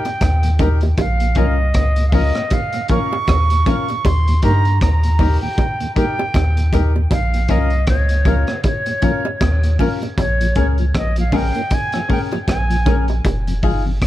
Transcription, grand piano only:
0, 0, Header, 1, 2, 480
1, 0, Start_track
1, 0, Tempo, 766284
1, 616, Time_signature, 4, 2, 24, 8
1, 8812, End_track
2, 0, Start_track
2, 0, Title_t, "Grand piano"
2, 0, Program_c, 0, 0
2, 373, Note_on_c, 0, 63, 90
2, 378, Note_on_c, 0, 67, 79
2, 381, Note_on_c, 0, 70, 107
2, 487, Note_off_c, 0, 63, 0
2, 489, Note_off_c, 0, 67, 0
2, 491, Note_off_c, 0, 70, 0
2, 854, Note_on_c, 0, 61, 97
2, 857, Note_on_c, 0, 65, 80
2, 861, Note_on_c, 0, 70, 98
2, 967, Note_off_c, 0, 61, 0
2, 969, Note_off_c, 0, 65, 0
2, 971, Note_off_c, 0, 70, 0
2, 1332, Note_on_c, 0, 61, 81
2, 1337, Note_on_c, 0, 65, 80
2, 1340, Note_on_c, 0, 70, 95
2, 1446, Note_off_c, 0, 61, 0
2, 1449, Note_off_c, 0, 65, 0
2, 1450, Note_off_c, 0, 70, 0
2, 1815, Note_on_c, 0, 61, 85
2, 1819, Note_on_c, 0, 65, 79
2, 1822, Note_on_c, 0, 70, 101
2, 1927, Note_off_c, 0, 61, 0
2, 1929, Note_off_c, 0, 65, 0
2, 1931, Note_off_c, 0, 70, 0
2, 2293, Note_on_c, 0, 61, 94
2, 2296, Note_on_c, 0, 65, 85
2, 2300, Note_on_c, 0, 70, 95
2, 2406, Note_off_c, 0, 61, 0
2, 2408, Note_off_c, 0, 65, 0
2, 2410, Note_off_c, 0, 70, 0
2, 2775, Note_on_c, 0, 63, 92
2, 2778, Note_on_c, 0, 67, 85
2, 2780, Note_on_c, 0, 70, 98
2, 2887, Note_off_c, 0, 63, 0
2, 2888, Note_off_c, 0, 67, 0
2, 2890, Note_off_c, 0, 70, 0
2, 3250, Note_on_c, 0, 63, 83
2, 3253, Note_on_c, 0, 67, 82
2, 3256, Note_on_c, 0, 70, 99
2, 3364, Note_off_c, 0, 63, 0
2, 3366, Note_off_c, 0, 67, 0
2, 3368, Note_off_c, 0, 70, 0
2, 3731, Note_on_c, 0, 63, 88
2, 3733, Note_on_c, 0, 67, 81
2, 3738, Note_on_c, 0, 70, 102
2, 3845, Note_off_c, 0, 63, 0
2, 3846, Note_off_c, 0, 67, 0
2, 3849, Note_off_c, 0, 70, 0
2, 4213, Note_on_c, 0, 63, 93
2, 4214, Note_on_c, 0, 67, 85
2, 4218, Note_on_c, 0, 70, 102
2, 4326, Note_off_c, 0, 63, 0
2, 4327, Note_off_c, 0, 67, 0
2, 4328, Note_off_c, 0, 70, 0
2, 4693, Note_on_c, 0, 61, 93
2, 4695, Note_on_c, 0, 65, 86
2, 4698, Note_on_c, 0, 70, 110
2, 4806, Note_off_c, 0, 61, 0
2, 4807, Note_off_c, 0, 65, 0
2, 4809, Note_off_c, 0, 70, 0
2, 5174, Note_on_c, 0, 61, 82
2, 5178, Note_on_c, 0, 65, 79
2, 5180, Note_on_c, 0, 70, 95
2, 5287, Note_off_c, 0, 61, 0
2, 5289, Note_off_c, 0, 65, 0
2, 5289, Note_off_c, 0, 70, 0
2, 5650, Note_on_c, 0, 61, 90
2, 5653, Note_on_c, 0, 65, 76
2, 5657, Note_on_c, 0, 70, 98
2, 5765, Note_off_c, 0, 61, 0
2, 5766, Note_off_c, 0, 65, 0
2, 5768, Note_off_c, 0, 70, 0
2, 6133, Note_on_c, 0, 61, 86
2, 6137, Note_on_c, 0, 65, 80
2, 6142, Note_on_c, 0, 70, 98
2, 6247, Note_off_c, 0, 61, 0
2, 6248, Note_off_c, 0, 65, 0
2, 6251, Note_off_c, 0, 70, 0
2, 6613, Note_on_c, 0, 61, 93
2, 6617, Note_on_c, 0, 68, 84
2, 6620, Note_on_c, 0, 70, 92
2, 6727, Note_off_c, 0, 61, 0
2, 6729, Note_off_c, 0, 68, 0
2, 6730, Note_off_c, 0, 70, 0
2, 7095, Note_on_c, 0, 61, 78
2, 7099, Note_on_c, 0, 68, 77
2, 7101, Note_on_c, 0, 70, 88
2, 7208, Note_off_c, 0, 61, 0
2, 7210, Note_off_c, 0, 68, 0
2, 7211, Note_off_c, 0, 70, 0
2, 7571, Note_on_c, 0, 61, 85
2, 7575, Note_on_c, 0, 68, 79
2, 7578, Note_on_c, 0, 70, 93
2, 7686, Note_off_c, 0, 61, 0
2, 7688, Note_off_c, 0, 68, 0
2, 7690, Note_off_c, 0, 70, 0
2, 8054, Note_on_c, 0, 61, 88
2, 8059, Note_on_c, 0, 68, 80
2, 8064, Note_on_c, 0, 70, 97
2, 8168, Note_off_c, 0, 61, 0
2, 8171, Note_off_c, 0, 68, 0
2, 8173, Note_off_c, 0, 70, 0
2, 8535, Note_on_c, 0, 63, 95
2, 8540, Note_on_c, 0, 65, 88
2, 8542, Note_on_c, 0, 68, 105
2, 8649, Note_off_c, 0, 63, 0
2, 8651, Note_off_c, 0, 65, 0
2, 8653, Note_off_c, 0, 68, 0
2, 8812, End_track
0, 0, End_of_file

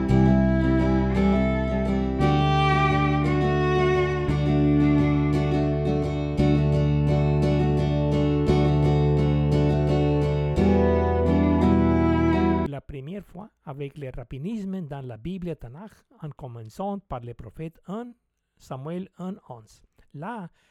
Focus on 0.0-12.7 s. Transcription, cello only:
0, 0, Header, 1, 2, 480
1, 0, Start_track
1, 0, Tempo, 698487
1, 63, Time_signature, 6, 3, 24, 8
1, 8703, End_track
2, 0, Start_track
2, 0, Title_t, "Cello"
2, 0, Program_c, 0, 42
2, 76, Note_on_c, 0, 64, 84
2, 790, Note_on_c, 0, 69, 75
2, 800, Note_off_c, 0, 64, 0
2, 1268, Note_off_c, 0, 69, 0
2, 1510, Note_on_c, 0, 67, 100
2, 2202, Note_off_c, 0, 67, 0
2, 2234, Note_on_c, 0, 66, 96
2, 2955, Note_on_c, 0, 62, 80
2, 2965, Note_off_c, 0, 66, 0
2, 4152, Note_off_c, 0, 62, 0
2, 7268, Note_on_c, 0, 59, 84
2, 7719, Note_off_c, 0, 59, 0
2, 7748, Note_on_c, 0, 62, 78
2, 7992, Note_on_c, 0, 64, 88
2, 8003, Note_off_c, 0, 62, 0
2, 8703, Note_off_c, 0, 64, 0
2, 8703, End_track
0, 0, End_of_file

